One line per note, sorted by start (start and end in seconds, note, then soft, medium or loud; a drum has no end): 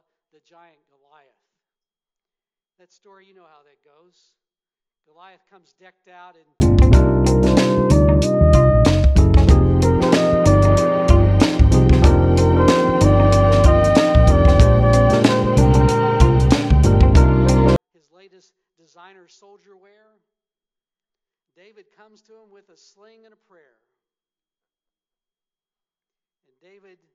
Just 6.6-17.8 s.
6.60 6.94 G1 medium
6.60 6.96 A#2 medium
6.60 6.95 G#3 medium
6.60 6.96 C4 medium
6.60 6.62 D4 medium
6.60 6.90 D4 medium
6.60 6.90 F4 medium
6.60 6.95 G#4 medium
6.60 muted clean electric guitar stroke soft
6.60 closed hi-hat medium
6.79 6.91 C4 medium
6.79 kick medium
6.79 closed hi-hat soft
6.92 7.54 C2 medium
6.92 7.35 C3 loud
6.92 7.35 G3 medium
6.92 7.08 A#3 medium
6.92 7.36 D4 loud
6.92 7.36 D#4 loud
6.92 7.36 F4 loud
6.92 7.36 A#4 loud
6.92 kick loud
6.92 closed hi-hat medium
7.27 7.40 C4 medium
7.27 7.48 A#4 medium
7.27 closed hi-hat medium
7.42 8.50 C3 medium
7.42 8.50 G3 medium
7.42 8.51 D4 medium
7.42 8.51 D#4 medium
7.42 8.51 F4 medium
7.42 8.52 G4 medium
7.42 snare soft
7.42 closed hi-hat soft
7.47 7.93 C5 medium
7.57 muted clean electric guitar stroke soft
7.57 snare medium
7.57 closed hi-hat medium
7.77 muted fingered electric bass stroke soft
7.90 8.19 D2 medium
7.90 8.04 D#4 medium
7.90 8.16 D5 medium
7.90 closed hi-hat medium
8.09 8.18 D#4 medium
8.16 8.25 D5 medium
8.22 9.18 D#5 loud
8.22 closed hi-hat medium
8.41 8.52 D#2 medium
8.53 8.71 C2 loud
8.53 8.68 F4 medium
8.53 kick medium
8.53 closed hi-hat soft
8.73 8.84 A#1 medium
8.85 9.03 F#1 medium
8.85 9.00 D#4 medium
8.85 snare loud
8.85 closed hi-hat medium
9.04 kick medium
9.15 9.46 F#1 medium
9.15 9.44 F#3 medium
9.15 9.45 C#4 medium
9.15 9.45 E4 medium
9.15 9.46 G#4 medium
9.15 9.46 A4 medium
9.15 muted clean electric guitar stroke soft
9.15 kick medium
9.15 closed hi-hat medium
9.34 9.46 C#4 medium
9.34 kick medium
9.34 snare soft
9.47 9.96 F1 medium
9.47 9.90 F3 loud
9.47 12.02 F3 medium
9.47 12.02 G#3 medium
9.47 9.64 A#3 medium
9.47 9.91 C4 medium
9.47 9.91 D#4 medium
9.47 12.02 D#4 medium
9.47 9.92 G4 medium
9.47 9.92 G#4 loud
9.47 17.11 G5 medium
9.47 kick loud
9.47 closed hi-hat medium
9.82 9.96 C4 medium
9.82 10.00 A#4 medium
9.82 closed hi-hat medium
9.98 11.06 F3 medium
9.98 11.06 C4 medium
9.98 11.06 D#4 medium
9.98 11.07 G4 medium
9.98 10.06 G#4 medium
9.98 10.17 C5 medium
9.98 muted fingered electric bass stroke soft
9.98 snare soft
10.08 11.11 A#4 medium
10.12 10.46 D#5 loud
10.12 muted clean electric guitar stroke soft
10.12 snare loud
10.12 closed hi-hat medium
10.32 muted fingered electric bass stroke soft
10.46 10.74 G1 medium
10.46 10.59 D#4 medium
10.46 11.69 D5 medium
10.46 closed hi-hat medium
10.62 10.74 D#4 medium
10.62 closed hi-hat soft
10.77 closed hi-hat medium
11.08 11.38 G1 loud
11.08 11.23 F4 medium
11.08 kick medium
11.08 closed hi-hat soft
11.40 11.56 D#4 medium
11.40 snare loud
11.40 closed hi-hat medium
11.59 11.72 G#1 medium
11.59 kick medium
11.71 12.02 C2 medium
11.71 12.00 F3 medium
11.71 12.00 C4 medium
11.71 12.00 D#4 medium
11.71 12.01 G4 medium
11.71 12.01 G#4 medium
11.71 muted clean electric guitar stroke soft
11.71 closed hi-hat medium
11.89 12.02 C4 medium
11.89 kick medium
11.89 snare soft
12.02 12.64 F1 loud
12.02 14.57 D#3 medium
12.02 12.46 F3 loud
12.02 14.57 A#3 medium
12.02 12.46 C4 medium
12.02 14.57 C4 medium
12.02 12.46 D4 loud
12.02 12.46 D#4 medium
12.02 12.47 G4 loud
12.02 12.47 A#4 loud
12.02 kick loud
12.02 closed hi-hat medium
12.07 12.20 A#3 medium
12.37 12.51 C4 medium
12.37 12.55 A#4 medium
12.37 closed hi-hat medium
12.53 13.61 F3 medium
12.53 13.61 C4 medium
12.53 13.62 D4 medium
12.53 13.62 D#4 medium
12.53 13.62 G4 medium
12.53 13.62 A#4 medium
12.58 13.06 C5 medium
12.68 muted clean electric guitar stroke soft
12.68 snare loud
12.68 closed hi-hat medium
12.88 muted fingered electric bass stroke soft
13.01 13.92 G1 medium
13.01 13.15 D#4 medium
13.01 13.66 D5 loud
13.01 closed hi-hat medium
13.20 13.29 D#4 medium
13.32 closed hi-hat medium
13.51 snare soft
13.64 13.79 F4 medium
13.64 14.33 D#5 loud
13.64 kick medium
13.64 closed hi-hat medium
13.84 closed hi-hat soft
13.95 14.11 D#4 medium
13.95 snare loud
13.95 closed hi-hat medium
14.15 14.27 A#1 medium
14.15 kick medium
14.27 14.60 F1 medium
14.27 14.55 F3 medium
14.27 14.56 C4 medium
14.27 14.56 D4 medium
14.27 14.56 D#4 medium
14.27 14.57 G4 medium
14.27 14.57 A#4 medium
14.27 muted clean electric guitar stroke soft
14.27 kick medium
14.27 closed hi-hat medium
14.32 14.80 D5 loud
14.45 14.57 C4 medium
14.45 kick medium
14.45 snare soft
14.45 closed hi-hat soft
14.58 15.07 A#1 medium
14.58 15.01 A#2 medium
14.58 17.13 D3 medium
14.58 15.02 G#3 medium
14.58 17.13 G#3 medium
14.58 14.74 A#3 medium
14.58 17.13 C4 medium
14.58 15.02 D4 medium
14.58 15.03 G4 medium
14.58 15.03 C5 medium
14.58 kick loud
14.58 closed hi-hat medium
14.82 15.22 D5 loud
14.93 15.06 C4 medium
14.93 closed hi-hat medium
15.09 16.16 A#2 medium
15.09 16.17 G#3 medium
15.09 16.17 D4 medium
15.09 16.18 G4 medium
15.09 16.18 A#4 medium
15.09 muted fingered electric bass stroke medium
15.09 snare soft
15.09 closed hi-hat soft
15.24 15.43 C5 medium
15.24 muted clean electric guitar stroke soft
15.24 snare loud
15.24 closed hi-hat medium
15.43 15.59 C5 medium
15.43 muted fingered electric bass stroke soft
15.57 15.85 C2 loud
15.57 15.71 D4 medium
15.57 16.84 A#4 medium
15.57 closed hi-hat medium
15.74 15.84 D4 medium
15.74 closed hi-hat soft
15.89 closed hi-hat medium
16.20 16.49 C2 medium
16.20 16.34 F4 medium
16.20 kick medium
16.20 closed hi-hat medium
16.40 closed hi-hat soft
16.51 16.66 D4 medium
16.51 snare loud
16.51 closed hi-hat medium
16.70 16.83 D2 medium
16.70 kick medium
16.83 17.16 G1 medium
16.83 17.11 A#2 medium
16.83 17.11 G#3 medium
16.83 17.12 D4 medium
16.83 17.12 G4 medium
16.83 17.13 A#4 medium
16.83 muted clean electric guitar stroke soft
16.83 closed hi-hat medium
17.01 17.12 C4 medium
17.01 kick medium
17.14 17.75 C2 medium
17.14 17.57 C3 loud
17.14 17.76 F3 medium
17.14 17.57 G3 medium
17.14 17.76 A#3 medium
17.14 17.30 A#3 medium
17.14 17.57 D4 loud
17.14 17.58 D#4 loud
17.14 17.76 F4 medium
17.14 17.58 F4 loud
17.14 17.58 A#4 loud
17.14 17.76 D5 medium
17.14 kick loud
17.14 closed hi-hat medium
17.45 17.62 C4 medium
17.45 17.68 A#4 medium
17.45 17.50 C5 medium
17.45 closed hi-hat medium
17.65 17.76 C3 medium
17.65 17.76 G3 medium
17.65 17.76 D4 medium
17.65 17.76 D#4 medium
17.65 17.76 F4 medium
17.65 17.72 A#4 medium
17.65 17.76 C5 loud
17.65 snare soft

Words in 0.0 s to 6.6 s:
the giant Goliath. That story, you know how that goes. Goliath comes decked out in